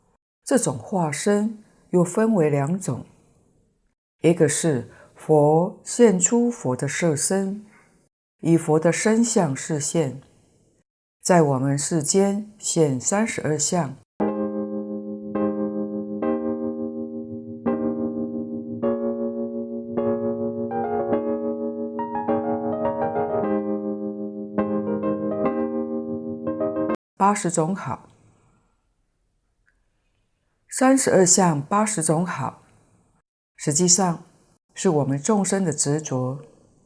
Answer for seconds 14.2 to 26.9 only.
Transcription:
reed electric piano
Already playing: G#5
14.20 G#3 D#4 G4 A#4
14.28 C5
15.35 G#3 D#4 G4 C5
16.22 A#3 D#4 G4 C5
17.66 A#3 D4 G4 C5
17.73 D#4
18.82 A#3 F4 G#4 C#5
19.97 A#3 F4 G#4 C#5
20.71 A#4 G5
20.84 G#4 F5
20.99 F4 C#5
21.12 A#3 D#4 G#4 C#5
21.99 A#5
22.15 G#5
22.28 A#3 D#4 G#4 C#5 G5
22.44 F5
22.73 D#5
22.85 C#5 A#5
23.02 A#4 G5
23.15 G#4 F5
23.30 G4 D#5
23.43 G#3 D#4 G4 C5
24.58 G#3 D#4 G4 C5
24.87 A#4
25.03 D#4 C5
25.31 G4 D#5
25.44 A#3 C#4 G4 C5
25.51 D#4
26.47 D#4 C5
26.60 G4 D#5
26.76 D#4 C5
26.89 A3 D#4 F4 C5

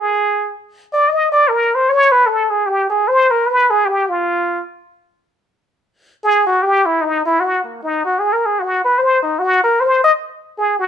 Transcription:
muted trumpet
Already playing: G#4
0.93 D5
1.09 D#5
1.32 D5
1.49 A#4
1.75 C5
1.89 C#5
2.12 B4
2.26 A4
2.50 G#4
2.66 G4
2.90 G#4
3.08 C5
3.31 A#4
3.47 B4
3.71 G#4
3.85 G4
4.09 F4
6.24 G#4
6.47 F#4
6.63 G4
6.86 E4
7.02 D#4
7.26 E4
7.40 F#4
7.64 A#3
7.83 D#4
8.05 F#4
8.19 G#4
8.33 A#4
8.46 G#4
8.59 F#4
8.85 B4
8.98 C5
9.23 D#4
9.39 F#4
9.64 A#4
9.81 C5
10.04 D#5
10.58 G#4
10.80 F#4

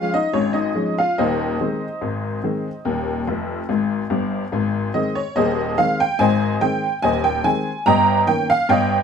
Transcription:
honky-tonk piano
Already playing: F3 G#3 C#4 F4 F5
0.14 D#4 D#5
0.33 G#1 G#2 C#4 C#5
0.53 D#4 D#5
0.75 F3 G#3 C#4
0.98 F4 F5
1.18 D#1 D#2 D#4 C5 D#5
1.61 D#3 G#3 C4
2.01 G#1 G#2
2.44 D#3 G#3 C4
2.85 D#1 D#2
3.27 F1 F2
3.69 G#1 G#2
4.10 G1 G2
4.52 G#1 G#2
4.94 D#3 G#3 C4 D#5
5.15 C#5
5.36 D#1 D#2 G#4 C5 D#5
5.78 D#3 G#3 C4 F5
6.00 G5
6.19 G#1 G#2 C5 D#5 G#5
6.61 D#3 G#3 C4 G5
7.02 D#1 D#2 C5 D#5 G#5
7.24 G5
7.44 D#3 G#3 C4 G#5
7.86 G1 G2 D#5 G5 A#5
8.27 D#3 A#3 C#4 G5
8.50 F5
8.69 G1 G2 C#5 D#5 G5

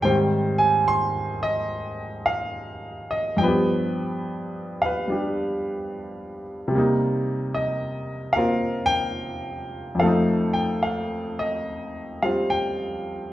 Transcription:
grand piano
Already playing: C#5
0.02 G#2 D#3 G3 C4 C5 G5
0.58 G#5
0.88 C6
1.43 D#5
2.26 F5
3.11 D#5
3.37 G2 F3 G5
3.43 B3 B4
3.48 G4
4.82 B4 F5
5.08 G3 D4
5.12 G4
6.68 C3 G3
6.75 A#3 D#4
7.54 D#5
8.33 A#3 A#4 F5
8.37 C4 F4
8.86 G5
9.95 F2 F3
10.00 A3 A4 F5
10.06 D#4
10.53 G5
10.83 F5
11.39 D#5
12.22 G3 C4 F4 F5
12.50 G5

